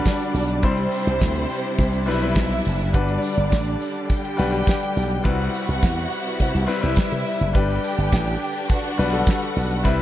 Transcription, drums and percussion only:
0.05 kick loud
0.05 snare loud
0.05 closed hi-hat medium
0.05 tambourine loud
0.20 closed hi-hat soft
0.35 open hi-hat medium
0.35 tambourine medium
0.48 closed hi-hat soft
0.63 kick loud
0.63 closed hi-hat medium
0.77 closed hi-hat soft
0.91 open hi-hat medium
0.91 tambourine medium
1.06 closed hi-hat soft
1.20 kick loud
1.20 snare loud
1.20 closed hi-hat medium
1.20 tambourine medium
1.36 closed hi-hat medium
1.50 open hi-hat medium
1.50 tambourine soft
1.64 closed hi-hat soft
1.78 kick loud
1.78 closed hi-hat medium
1.78 tambourine medium
1.93 closed hi-hat soft
2.07 open hi-hat medium
2.07 tambourine soft
2.22 closed hi-hat soft
2.35 kick loud
2.35 snare loud
2.35 closed hi-hat medium
2.35 tambourine loud
2.50 closed hi-hat medium
2.65 open hi-hat medium
2.65 tambourine medium
2.79 closed hi-hat medium
2.94 kick loud
2.94 closed hi-hat medium
3.09 closed hi-hat soft
3.22 open hi-hat medium
3.22 tambourine medium
3.37 closed hi-hat soft
3.52 kick loud
3.52 snare loud
3.52 closed hi-hat medium
3.52 tambourine loud
3.67 closed hi-hat medium
3.81 open hi-hat medium
3.81 tambourine soft
3.96 closed hi-hat soft
4.10 kick loud
4.10 closed hi-hat medium
4.10 tambourine medium
4.25 closed hi-hat medium
4.39 open hi-hat medium
4.39 tambourine soft
4.54 closed hi-hat soft
4.67 kick loud
4.67 snare loud
4.67 closed hi-hat medium
4.67 tambourine loud
4.83 closed hi-hat medium
4.97 open hi-hat medium
4.97 tambourine medium
5.11 closed hi-hat medium
5.25 kick loud
5.25 closed hi-hat medium
5.40 closed hi-hat soft
5.54 open hi-hat medium
5.54 tambourine medium
5.68 closed hi-hat soft
5.83 kick loud
5.83 snare loud
5.83 closed hi-hat medium
5.83 tambourine loud
5.98 closed hi-hat soft
6.12 open hi-hat medium
6.12 tambourine soft
6.27 closed hi-hat soft
6.40 kick loud
6.40 closed hi-hat medium
6.40 tambourine medium
6.55 closed hi-hat medium
6.69 open hi-hat medium
6.69 tambourine soft
6.84 closed hi-hat soft
6.96 kick loud
6.96 snare loud
6.96 closed hi-hat medium
6.96 tambourine loud
7.12 closed hi-hat medium
7.26 open hi-hat medium
7.26 tambourine medium
7.41 closed hi-hat medium
7.55 kick loud
7.55 closed hi-hat medium
7.55 tambourine soft
7.71 closed hi-hat soft
7.83 open hi-hat medium
7.83 tambourine medium
7.98 closed hi-hat soft
8.12 kick loud
8.12 snare loud
8.12 closed hi-hat medium
8.12 tambourine loud
8.28 closed hi-hat soft
8.41 open hi-hat medium
8.41 tambourine soft
8.56 closed hi-hat soft
8.70 kick loud
8.70 closed hi-hat medium
8.70 tambourine medium
8.85 closed hi-hat medium
8.99 open hi-hat medium
8.99 tambourine soft
9.14 closed hi-hat soft
9.26 kick loud
9.26 snare loud
9.26 closed hi-hat medium
9.26 tambourine loud
9.42 closed hi-hat soft
9.56 open hi-hat medium
9.56 tambourine medium
9.71 closed hi-hat soft
9.85 kick loud
9.85 closed hi-hat medium
9.85 tambourine soft

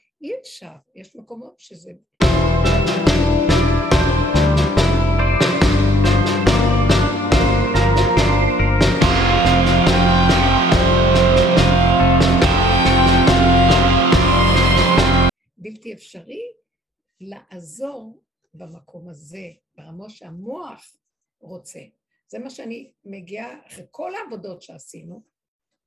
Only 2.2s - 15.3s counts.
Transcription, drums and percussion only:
2.22 kick medium
2.22 snare medium
2.64 snare soft
2.86 snare soft
3.07 snare medium
3.49 snare medium
3.91 kick medium
3.91 snare medium
4.34 snare soft
4.56 snare soft
4.77 snare medium
5.41 snare medium
5.62 kick medium
5.62 snare medium
6.04 snare soft
6.25 snare soft
6.47 snare medium
6.90 snare medium
7.32 kick loud
7.32 snare medium
7.74 snare soft
7.96 snare soft
8.17 snare medium
8.81 snare medium
9.02 kick medium
9.02 snare medium
9.02 crash medium
9.45 snare soft
9.65 snare soft
9.87 snare medium
10.29 snare medium
10.72 kick medium
10.72 snare medium
11.14 snare soft
11.36 snare soft
11.57 snare medium
12.20 snare medium
12.42 kick medium
12.42 snare medium
12.85 snare soft
13.06 snare soft
13.27 snare medium
13.70 snare medium
14.12 kick medium
14.12 snare medium
14.55 snare soft
14.76 snare soft
14.98 snare medium

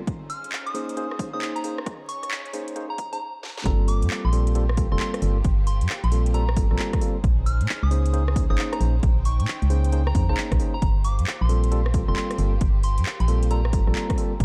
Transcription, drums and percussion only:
0.07 kick loud
0.07 closed hi-hat medium
0.30 open hi-hat loud
0.44 closed hi-hat medium
0.52 clap loud
0.67 closed hi-hat soft
0.75 open hi-hat loud
0.89 closed hi-hat medium
0.97 closed hi-hat medium
1.11 cross-stick medium
1.19 kick loud
1.19 open hi-hat loud
1.42 clap loud
1.56 closed hi-hat soft
1.64 open hi-hat loud
1.78 cross-stick medium
1.86 kick loud
1.86 cross-stick medium
1.86 closed hi-hat medium
2.09 open hi-hat loud
2.23 cross-stick soft
2.23 closed hi-hat medium
2.31 clap loud
2.45 closed hi-hat soft
2.53 open hi-hat loud
2.68 closed hi-hat medium
2.76 closed hi-hat medium
2.98 kick loud
2.98 open hi-hat loud
3.13 open hi-hat medium
3.43 snare medium
3.57 snare medium
3.66 kick loud
3.66 closed hi-hat medium
3.88 open hi-hat loud
4.02 closed hi-hat medium
4.10 clap loud
4.33 open hi-hat loud
4.47 closed hi-hat medium
4.55 closed hi-hat medium
4.69 cross-stick medium
4.77 kick loud
4.77 open hi-hat loud
4.92 cross-stick soft
5.00 clap loud
5.14 cross-stick medium
5.14 closed hi-hat medium
5.22 open hi-hat loud
5.44 kick loud
5.44 closed hi-hat medium
5.67 open hi-hat loud
5.81 closed hi-hat medium
5.89 clap loud
6.04 closed hi-hat soft
6.12 open hi-hat loud
6.26 closed hi-hat medium
6.34 closed hi-hat medium
6.49 cross-stick medium
6.57 kick loud
6.57 open hi-hat loud
6.71 cross-stick soft
6.79 clap loud
6.93 kick loud
6.93 cross-stick medium
6.93 closed hi-hat soft
7.01 open hi-hat medium
7.24 kick loud
7.24 closed hi-hat medium
7.46 open hi-hat loud
7.61 closed hi-hat medium
7.69 clap loud
7.91 open hi-hat loud
8.06 closed hi-hat medium
8.14 closed hi-hat medium
8.28 cross-stick medium
8.36 kick loud
8.36 open hi-hat loud
8.50 cross-stick soft
8.58 clap loud
8.73 cross-stick medium
8.73 closed hi-hat medium
8.81 open hi-hat medium
9.03 kick loud
9.03 closed hi-hat medium
9.25 open hi-hat loud
9.40 closed hi-hat medium
9.48 clap loud
9.62 closed hi-hat soft
9.70 open hi-hat medium
9.84 closed hi-hat medium
9.92 closed hi-hat medium
10.07 cross-stick medium
10.15 kick loud
10.15 open hi-hat loud
10.29 cross-stick soft
10.37 clap loud
10.52 kick loud
10.52 cross-stick medium
10.52 closed hi-hat medium
10.60 open hi-hat medium
10.82 kick loud
10.82 closed hi-hat medium
11.04 open hi-hat loud
11.19 closed hi-hat medium
11.27 clap loud
11.49 open hi-hat medium
11.64 closed hi-hat medium
11.72 closed hi-hat medium
11.86 cross-stick medium
11.94 kick loud
11.94 open hi-hat loud
12.08 cross-stick soft
12.16 clap loud
12.31 cross-stick medium
12.31 closed hi-hat medium
12.38 open hi-hat medium
12.61 kick loud
12.61 closed hi-hat medium
12.83 open hi-hat loud
12.98 closed hi-hat medium
13.06 clap loud
13.20 closed hi-hat soft
13.28 open hi-hat loud
13.43 closed hi-hat medium
13.51 closed hi-hat medium
13.65 cross-stick medium
13.73 kick loud
13.73 open hi-hat loud
13.87 cross-stick soft
13.95 clap loud
14.10 kick loud
14.10 cross-stick medium
14.10 closed hi-hat medium
14.18 open hi-hat medium
14.40 kick loud
14.40 closed hi-hat medium

